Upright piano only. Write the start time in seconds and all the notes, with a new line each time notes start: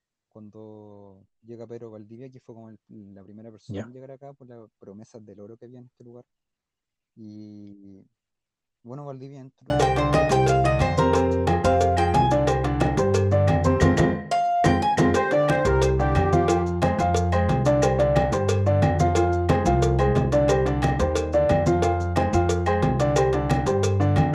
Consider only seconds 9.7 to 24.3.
9.80 G3 G4 C5
9.97 D3 D4 D5
10.31 G3 G4 C5
10.64 D3 D4 D5
10.97 C3 C4 C5
11.14 C3 C4 C5
11.47 F3 F4 G#4
11.64 C3 C4 C5
11.98 F3 F4 G#4
12.31 D3 D4 D5
12.48 G3 G4 C5
12.64 D3 D4 D5
12.97 G3 G4 C5
13.31 D3 D4 D5
13.64 C3 C4 C5
13.81 G#3 C4 F4
13.98 G#3 C4 F4
14.64 G#3 C4 F4
14.98 G#3 C4 F4
15.16 G3 G4 C5
15.31 D3 D4 D5
15.66 G3 G4 C5
15.99 D3 D4 D5
16.32 F3 F4 F5
16.48 F3 F4 F5
16.82 G#3 G#4 C5
17.00 F3 F4 F5
17.33 G#3 G#4 C5
17.66 D3 D4 D5
17.83 G3 G4 C5
17.98 D3 D4 D5
18.33 G3 G4 C5
18.66 D3 D4 D5
19.00 F3 F4 F5
19.16 F3 F4 F5
19.50 G#3 G#4 C5
19.66 F3 F4 F5
19.99 G#3 G#4 C5
20.32 D3 D4 D5
20.49 G3 G4 C5
20.65 D3 D4 D5
20.99 G3 G4 C5
21.34 D3 D4 D5
21.66 F3 F4 F5
21.83 F3 F4 F5
22.16 G#3 G#4 C5
22.34 F3 F4 F5
22.67 G#3 G#4 C5
23.00 D3 D4 D5
23.17 G3 G4 C5
23.34 D3 D4 D5
23.66 G3 G4 C5
24.00 D3 D4 D5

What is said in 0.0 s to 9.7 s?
cuando llega Pedro Valdivia, que fue como la primera persona en llegar acá por las promesas del oro que había en este lugar. Y bueno, Valdivia en,